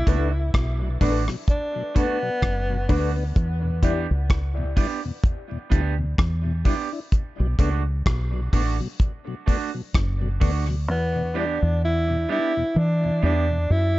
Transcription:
Already playing: E4
0.06 C#2 A3 B3 D4 F#4 A4 B4, kick, closed hi-hat
0.54 B1, kick, cross-stick
0.82 B2 F#3
1.01 A1 A3 B3 D4 F#4 A4 B4, kick, open hi-hat
1.28 B2 F#3, cross-stick
1.48 D4, kick, hi-hat pedal
1.75 B2 F#3
1.95 A3 B3 D4 F#4 A4 B4, kick, closed hi-hat
2.22 B2 F#3
2.42 F#1, kick, cross-stick
2.70 B2 F#3
2.89 D2 A3 B3 D4 F#4 A4 B4, kick, open hi-hat
3.16 B3 D4
3.36 E2, kick, hi-hat pedal
3.63 E2 B2
3.83 G3 B3 D4 E4 G4 D5, kick, closed hi-hat
4.11 C#2
4.30 kick, cross-stick
4.57 E2 B2
4.76 G3 B3 D4 E4 G4, kick, open hi-hat
5.05 E2 B2
5.24 kick, hi-hat pedal
5.51 E2 B2
5.70 D2 G3 B3 D4 E4 G4, kick, closed hi-hat
5.98 E2 B2
6.18 E2, kick, cross-stick
6.45 E2 B2
6.65 G3 B3 D4 E4 G4, kick, open hi-hat
6.92 D4 E4
7.12 kick, hi-hat pedal
7.40 B1 B2 F#3
7.59 C#2 A3 B3 D4 F#4, kick, closed hi-hat
8.06 B1, kick, cross-stick
8.34 B2 F#3
8.53 A1 A3 B3 D4 F#4, kick, open hi-hat
8.80 B2 F#3
9.00 kick, hi-hat pedal
9.27 B2 F#3
9.46 A3 B3 D4 F#4, kick, open hi-hat
9.74 B2 F#3
9.94 F#1, kick, cross-stick, hi-hat pedal
10.22 B2 F#3
10.40 D2 A3 B3 D4 F#4, kick, open hi-hat
10.69 B2 F#3
10.88 E2 B3
11.16 E2 B2
11.34 G3 B3 D4 E4 G4
11.63 E2
11.85 E4
12.10 E2 B2
12.29 G3 B3 D4 E4 G4
12.57 E2 B2
12.76 E3 D4
13.04 E2 B2
13.22 E2 G3 B3 D4 E4 G4
13.51 E2 B2
13.70 F#2 E4

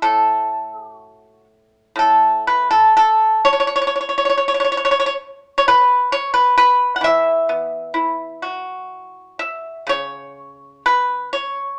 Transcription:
0.02 A2 A4
0.72 G#4
0.84 G4
0.96 F#4
1.96 A2 A4
2.47 B4
2.71 A4
2.97 A4
3.45 C#5
3.53 C#5
3.60 C#5
3.67 C#5
3.76 C#5
3.82 C#5
3.87 C#5
3.96 C#5
4.01 C#5
4.09 C#5
4.18 C#5
4.25 C#5
4.30 C#5
4.38 C#5
4.48 C#5
4.54 C#5
4.60 C#5
4.65 C#5
4.72 C#5
4.77 C#5
4.85 C#5
4.91 C#5
5.00 C#5
5.06 C#5
5.58 C#5
5.68 B4
6.12 C#5
6.34 B4
6.58 B4
6.96 F#5
7.01 E3 E5
7.49 B3
7.94 E4
8.42 F#4
9.39 E5
9.87 C#3 C#5
10.86 B4
11.33 C#5

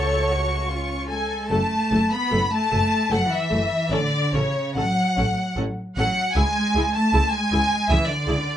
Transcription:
Already playing: C#2 A3 F#4 A4 C#5 C#6
0.30 F#4
0.69 C#4 F4
1.08 G#3 A4 G#5
1.50 F#1 A3 A4 A5
1.91 F#1 A3 A4
2.12 B3 B5
2.30 F#1 A3 A4
2.52 A3 A5
2.71 F#1 A3 A4
3.10 F#1 F#3 A3 A4 F#5
3.32 E3 E5
3.50 F#1 A3 A4
3.90 A1 D3 C#4 A4 D5
4.33 A1 C#3 C#4 A4 C#5
4.75 A1 F#3 C#4 A4 F#5
5.17 A1 C#4 A4
5.57 A1 C#4 A4
5.97 A1 F#3 C#4 A4 F#5
6.35 C#2 G#3 E4 G#4 G#5
6.75 C#2 E4 G#4
6.95 A3 A5
7.13 C#2 E4 G#4
7.33 G#3 G#5
7.51 C#2 E4 G#4
7.89 C#2 E3 E4 G#4 E5
8.08 D3 D5
8.27 C#2 E4 G#4

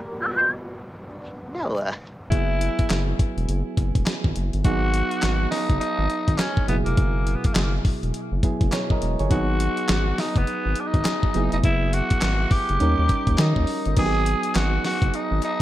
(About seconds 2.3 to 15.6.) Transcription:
Already playing: F#3 B3 E4 G#4
2.32 F#1, kick, closed hi-hat
2.61 closed hi-hat
2.79 kick, closed hi-hat
2.90 F#1, snare, clap, closed hi-hat
3.19 kick, closed hi-hat
3.37 E1, closed hi-hat
3.49 F#1, closed hi-hat
3.77 F#1, kick, closed hi-hat
3.95 E1, kick, closed hi-hat
4.06 snare, clap, closed hi-hat
4.24 G#1, kick
4.36 F#1, closed hi-hat
4.53 G1, closed hi-hat
4.64 G#1 F#3 B3 D#4 F#4 G#4, kick, closed hi-hat
4.94 closed hi-hat
5.11 closed hi-hat
5.22 G#1, snare, clap, closed hi-hat
5.51 D#4, snare, open hi-hat
5.70 F#1, kick, closed hi-hat
5.80 D#4, closed hi-hat
5.99 G#1
6.10 closed hi-hat
6.28 G#1, kick, closed hi-hat
6.38 C#4, snare, clap, closed hi-hat
6.57 kick
6.68 F#1 B2 F#3 B3 E4 G#4, closed hi-hat
6.85 F1 A#3, closed hi-hat
6.97 F#1, kick, closed hi-hat
7.27 closed hi-hat
7.36 B3
7.44 A#3, kick, closed hi-hat
7.53 F#1 G#3, snare, clap, closed hi-hat
7.63 A#3
7.85 kick, open hi-hat
8.03 E1, closed hi-hat
8.14 closed hi-hat
8.32 F#1
8.43 F#3 B3 E4 G#4, kick, closed hi-hat
8.61 F#1, kick, closed hi-hat
8.72 G#4 C#5, snare, clap, closed hi-hat
8.90 A#4 D#5, kick
9.02 E1, closed hi-hat
9.19 G1 G#4 C#5, closed hi-hat
9.30 G#1 F#3 B3 D#4 F#4 G#4, kick, closed hi-hat
9.60 closed hi-hat
9.77 closed hi-hat
9.89 G#1, snare, clap, closed hi-hat
10.18 D#4, snare, open hi-hat
10.36 F#1 B3, kick, closed hi-hat
10.47 closed hi-hat
10.66 G#1
10.76 closed hi-hat
10.80 D4
10.87 D#4
10.94 G#1, kick, closed hi-hat
11.05 snare, clap, closed hi-hat
11.23 kick
11.34 F#1 F#3 B3 E4 G#4, closed hi-hat
11.52 F1 D#4, closed hi-hat
11.64 F#1 E4, kick, closed hi-hat
11.93 F#4, closed hi-hat
12.10 kick, closed hi-hat
12.22 G#1, snare, clap, closed hi-hat
12.51 G4, kick, open hi-hat
12.69 F#1, closed hi-hat
12.79 D#2 G3 C#4 D#4 A#4, closed hi-hat
12.99 D#2
13.09 kick, clap, closed hi-hat
13.27 D#2, kick, closed hi-hat
13.38 D#3 D#4, snare, clap, closed hi-hat
13.56 D#2, kick
13.67 open hi-hat
13.85 G1, closed hi-hat
13.97 G#1 F#3 B3 D#4 G4 G#4, kick, closed hi-hat, crash
14.06 G#4
14.26 closed hi-hat
14.43 closed hi-hat
14.55 G#1 F#4, snare, clap, closed hi-hat
14.84 F#4, snare, open hi-hat
15.02 F#1, kick, closed hi-hat
15.14 D#4, closed hi-hat
15.31 G#1
15.42 D#4, clap, closed hi-hat

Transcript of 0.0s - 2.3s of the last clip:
Uh-huh. No, uh,